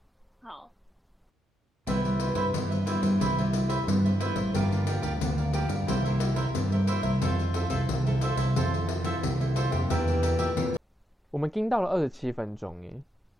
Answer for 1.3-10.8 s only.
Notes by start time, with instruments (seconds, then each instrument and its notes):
1.87 fingered electric bass C2, nylon-string guitar C3 G3 B3 E4, cavaquinho E4 B4 C5 E5, pandeiro
2.04 nylon-string guitar G3 B3 E4, pandeiro
2.19 cavaquinho E4 B4 C5 E5, pandeiro
2.35 fingered electric bass G2, cavaquinho E4 B4 C5 E5, pandeiro
2.53 nylon-string guitar G2 G3 B3 E4, fingered electric bass G2, pandeiro
2.70 cavaquinho B4 C5 E5, pandeiro
2.86 nylon-string guitar G3 B3 E4, cavaquinho E4 B4 C5 E5, pandeiro
3.02 fingered electric bass G2, cavaquinho B4 C5 E5, pandeiro
3.20 fingered electric bass C2, nylon-string guitar C3, cavaquinho E4 B4 C5 E5, pandeiro
3.37 nylon-string guitar G3 E4, cavaquinho B4 C5 E5, pandeiro
3.53 pandeiro
3.68 cavaquinho E4 B4 C5 E5, pandeiro
3.87 fingered electric bass G2, nylon-string guitar G2 G3 B3 E4, pandeiro
4.05 cavaquinho B4 C5 E5, pandeiro
4.20 nylon-string guitar G3 B3 E4, cavaquinho E4 B4 C5 E5, pandeiro
4.36 fingered electric bass A1, cavaquinho B4 C5 E5, pandeiro
4.53 fingered electric bass G1, nylon-string guitar G2 F3 A#3 D4, cavaquinho G4 A#4 D5 F5, pandeiro
4.70 nylon-string guitar F3 A#3 D4, pandeiro
4.87 cavaquinho G4 A#4 D5 F5, pandeiro
5.02 fingered electric bass D2, cavaquinho G4 A#4 D5 F5, pandeiro
5.21 fingered electric bass D2, nylon-string guitar D3 F3 A#3 D4, pandeiro
5.38 cavaquinho A#4 D5 F5, pandeiro
5.52 nylon-string guitar F3 A#3 D4, cavaquinho G4 A#4 D5 F5, pandeiro
5.69 fingered electric bass G2, cavaquinho A#4 D5 F5, pandeiro
5.87 fingered electric bass C2, nylon-string guitar C3 G3 A#3 E4, cavaquinho E4 A#4 C5 E5, pandeiro
6.05 nylon-string guitar G3 A#3 E4, cavaquinho A#4 C5 E5, pandeiro
6.20 pandeiro
6.36 cavaquinho E4 A#4 C5 E5, pandeiro
6.55 fingered electric bass G2, nylon-string guitar G2 G3 A#3 E4, pandeiro
6.72 cavaquinho A#4 C5 E5, pandeiro
6.87 nylon-string guitar G3 A#3 E4, cavaquinho E4 A#4 C5 E5, pandeiro
7.03 fingered electric bass C2, cavaquinho A#4 C5 E5, pandeiro
7.22 fingered electric bass F2, nylon-string guitar F3 C4 E4 A4, cavaquinho F4 A4 C5 E5, pandeiro
7.39 pandeiro
7.54 cavaquinho F4 A4 C5 E5, pandeiro
7.70 fingered electric bass C2, nylon-string guitar C4 E4 A4, cavaquinho F4 A4 C5 E5, pandeiro
7.89 fingered electric bass C2, nylon-string guitar C3, pandeiro
8.07 nylon-string guitar C4 E4 A4, cavaquinho A4 C5 E5, pandeiro
8.21 cavaquinho F4 A4 C5 E5, pandeiro
8.37 fingered electric bass C2, nylon-string guitar C4 E4 A4, cavaquinho A4 C5 E5, pandeiro
8.56 fingered electric bass F2, nylon-string guitar F3 C4 E4 A4, cavaquinho F4 A4 C5 E5, pandeiro
8.74 cavaquinho A4 C5 E5, pandeiro
8.89 pandeiro
9.04 nylon-string guitar C4 E4 A4, cavaquinho F4 A4 C5 E5, pandeiro
9.23 fingered electric bass C2, nylon-string guitar C3, pandeiro
9.40 nylon-string guitar C4 E4 A4, cavaquinho A4 C5 E5, pandeiro
9.56 cavaquinho F4 A4 C5 E5, pandeiro
9.71 fingered electric bass F2, nylon-string guitar A#3 D4 G4, cavaquinho A4 C5 E5, pandeiro
9.90 fingered electric bass E2, nylon-string guitar E3, cavaquinho G4 A#4 D5 E5, pandeiro
10.08 nylon-string guitar A#3 D4 G4, pandeiro
10.22 cavaquinho G4 A#4 D5 E5, pandeiro
10.38 fingered electric bass A#2, cavaquinho G4 A#4 D5 E5, pandeiro
10.56 fingered electric bass A#2, nylon-string guitar E3 A#3 D4 G4, pandeiro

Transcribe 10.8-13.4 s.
我们盯到了二十七分钟耶。